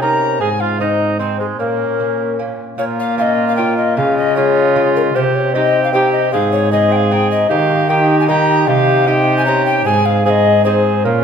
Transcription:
0.00 0.36 C3 medium
0.00 0.42 C3 medium
0.00 0.37 C4 soft
0.00 0.41 C#4 medium
0.00 0.37 D#4 medium
0.00 0.40 A#4 medium
0.00 0.42 A#5 medium
0.39 1.59 G#2 medium
0.39 1.55 G#2 soft
0.39 0.79 C4 medium
0.39 0.50 G#4 medium
0.39 0.62 G#5 medium
0.60 0.80 F4 medium
0.60 0.79 F5 medium
0.79 1.15 G#3 soft
0.79 1.18 C4 medium
0.79 1.16 C4 soft
0.79 1.18 D#4 medium
0.79 1.16 D#4 soft
0.79 1.18 D#5 medium
1.19 1.55 G#3 soft
1.19 1.39 C4 medium
1.19 1.61 C4 medium
1.19 1.55 C4 soft
1.19 1.56 D#4 soft
1.19 1.39 C5 medium
1.39 1.58 G#3 medium
1.39 1.46 G#4 medium
1.59 2.57 A#2 medium
1.59 2.55 A#2 soft
1.59 2.37 A#3 medium
1.59 2.59 C#4 medium
1.59 2.38 A#4 medium
2.00 2.35 A#3 soft
2.00 2.36 C#4 soft
2.39 2.75 A#3 soft
2.39 2.75 C#4 soft
2.78 3.93 A#2 medium
2.78 3.99 A#2 medium
2.78 4.00 A#3 medium
2.78 3.93 F4 medium
2.78 2.85 C#5 loud
3.00 3.18 F5 loud
3.18 3.53 A#3 medium
3.18 3.54 C#4 medium
3.18 3.54 F4 medium
3.18 3.23 F5 loud
3.22 3.47 D#5 loud
3.48 3.56 F5 loud
3.56 3.93 A#3 medium
3.56 3.93 C#4 medium
3.56 3.94 F4 medium
3.56 3.76 G5 medium
3.77 3.96 D#5 medium
3.97 5.11 C#3 medium
3.97 5.14 C#3 medium
3.97 4.37 G#3 medium
3.97 4.36 F4 medium
3.97 4.16 F5 loud
4.17 4.36 D#5 loud
4.37 4.72 G#3 soft
4.37 5.17 G#3 medium
4.37 4.72 F4 medium
4.37 5.17 F4 medium
4.37 4.94 C#5 loud
4.76 5.11 G#3 medium
4.76 5.11 F4 medium
4.96 5.02 A#4 medium
5.15 6.35 C3 medium
5.15 6.29 C3 medium
5.15 5.53 C4 medium
5.15 5.54 G4 medium
5.15 5.36 C5 loud
5.35 5.55 C#5 loud
5.54 5.92 C4 medium
5.54 5.90 C4 medium
5.54 5.90 D#4 medium
5.54 5.93 G4 medium
5.54 5.91 G4 medium
5.54 5.83 D#5 loud
5.84 5.92 F5 loud
5.92 6.31 C4 medium
5.92 6.29 C4 medium
5.92 6.29 D#4 medium
5.92 6.32 G4 medium
5.92 6.30 G4 medium
5.92 6.11 G5 loud
6.12 6.31 D#5 medium
6.32 7.50 G#2 medium
6.32 7.47 G#2 medium
6.32 6.71 C4 medium
6.32 6.71 G#4 medium
6.32 6.51 F5 loud
6.52 6.71 C#5 loud
6.72 7.49 C4 medium
6.72 7.08 C4 medium
6.72 7.08 D#4 soft
6.72 7.49 G#4 medium
6.72 7.08 G#4 medium
6.72 6.94 D#5 loud
6.92 6.97 G5 medium
6.96 7.13 F5 loud
7.11 7.46 C4 medium
7.11 7.47 D#4 medium
7.11 7.47 G#4 medium
7.11 7.30 G5 loud
7.31 7.52 D#5 loud
7.49 8.70 D#3 medium
7.49 8.64 D#3 medium
7.49 7.86 D#4 medium
7.49 7.86 G4 medium
7.49 7.90 F5 loud
7.89 8.25 A#3 medium
7.89 8.28 D#4 medium
7.89 8.25 D#4 medium
7.89 8.28 G4 medium
7.89 8.25 G4 medium
7.89 8.19 G5 loud
8.20 8.27 G#5 loud
8.28 8.64 A#3 medium
8.28 8.67 D#4 medium
8.28 8.64 D#4 medium
8.28 8.68 G4 medium
8.28 8.64 G4 medium
8.28 8.69 A#5 loud
8.67 9.81 C3 medium
8.67 9.85 C3 medium
8.67 9.06 D#4 medium
8.67 9.06 G4 medium
8.67 9.09 F5 loud
9.07 9.43 C4 medium
9.07 9.47 D#4 medium
9.07 9.43 D#4 medium
9.07 9.88 G4 medium
9.07 9.43 G4 medium
9.07 9.37 G5 loud
9.37 9.45 G#5 loud
9.45 9.83 C4 medium
9.45 9.87 C#4 medium
9.45 9.83 D#4 medium
9.45 9.83 G4 medium
9.45 9.65 A#5 loud
9.66 9.85 G5 loud
9.85 11.06 G#2 medium
9.85 11.01 G#2 medium
9.85 10.25 C4 medium
9.85 10.25 G#4 medium
9.85 10.07 G#5 loud
10.06 10.25 F5 loud
10.25 10.64 C4 medium
10.25 10.61 C4 medium
10.25 10.62 D#4 medium
10.25 10.64 G#4 medium
10.25 10.62 G#4 medium
10.25 10.31 F5 loud
10.30 10.64 D#5 loud
10.65 11.07 C4 medium
10.65 11.02 C4 medium
10.65 11.01 D#4 medium
10.65 11.04 G#4 medium
10.65 11.02 G#4 medium
10.65 11.06 C5 medium
11.05 11.23 A#2 medium
11.05 11.23 C#4 medium
11.05 11.23 F4 medium
11.05 11.23 A#4 medium

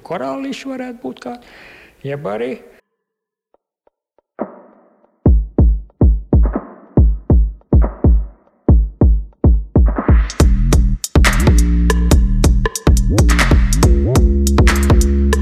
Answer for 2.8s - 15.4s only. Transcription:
3.54 closed hi-hat medium
3.87 closed hi-hat medium
4.18 closed hi-hat medium
4.40 clap loud
4.40 closed hi-hat medium
4.73 closed hi-hat medium
5.04 closed hi-hat medium
5.26 kick loud
5.26 closed hi-hat medium
5.58 kick loud
5.58 closed hi-hat medium
5.90 closed hi-hat medium
6.01 kick medium
6.11 closed hi-hat medium
6.33 kick loud
6.33 closed hi-hat loud
6.44 clap medium
6.44 closed hi-hat medium
6.54 clap loud
6.87 closed hi-hat medium
6.97 kick loud
6.97 closed hi-hat medium
7.30 kick loud
7.30 closed hi-hat medium
7.61 closed hi-hat medium
7.73 kick medium
7.83 clap loud
7.83 closed hi-hat medium
8.04 kick loud
8.16 closed hi-hat medium
8.47 closed hi-hat medium
8.68 kick loud
8.68 closed hi-hat medium
9.01 kick loud
9.01 closed hi-hat medium
9.33 closed hi-hat medium
9.44 kick medium
9.54 closed hi-hat medium
9.76 kick loud
9.76 closed hi-hat loud
9.87 clap medium
9.87 closed hi-hat medium
9.97 clap loud
10.08 kick loud
10.30 closed hi-hat medium
10.40 10.63 D#1 loud
10.40 kick loud
10.40 closed hi-hat medium
10.61 10.72 F#1 loud
10.73 10.93 D#1 loud
10.73 kick loud
10.73 closed hi-hat medium
11.04 closed hi-hat medium
11.15 11.39 D#1 loud
11.15 kick medium
11.26 clap loud
11.26 closed hi-hat medium
11.33 closed hi-hat medium
11.37 11.47 D#2 loud
11.37 closed hi-hat soft
11.47 12.09 A#1 loud
11.47 kick medium
11.58 closed hi-hat medium
11.90 cross-stick loud
11.90 closed hi-hat medium
12.11 12.43 D#1 loud
12.11 kick loud
12.11 closed hi-hat medium
12.44 12.65 D#1 loud
12.44 kick loud
12.44 closed hi-hat medium
12.66 cross-stick medium
12.76 closed hi-hat medium
12.87 13.10 D#1 loud
12.87 kick medium
12.97 closed hi-hat medium
13.08 13.18 A#2 medium
13.18 13.41 A#1 loud
13.18 kick loud
13.18 closed hi-hat loud
13.30 clap medium
13.30 closed hi-hat medium
13.40 13.51 E1 loud
13.40 clap loud
13.51 13.74 D#1 loud
13.51 kick loud
13.73 13.82 A#1 loud
13.73 closed hi-hat medium
13.83 14.06 C#2 loud
13.83 kick loud
13.83 closed hi-hat medium
14.04 14.15 C#3 loud
14.15 14.57 C#2 loud
14.15 kick loud
14.15 closed hi-hat medium
14.47 closed hi-hat medium
14.58 14.89 C#2 loud
14.58 kick medium
14.68 clap loud
14.68 closed hi-hat medium
14.76 closed hi-hat medium
14.83 closed hi-hat soft
14.90 15.42 C#2 loud
14.90 kick loud
15.01 closed hi-hat medium
15.33 cross-stick loud
15.33 closed hi-hat medium

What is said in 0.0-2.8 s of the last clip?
korālīši varētu būt kādi, jeb arī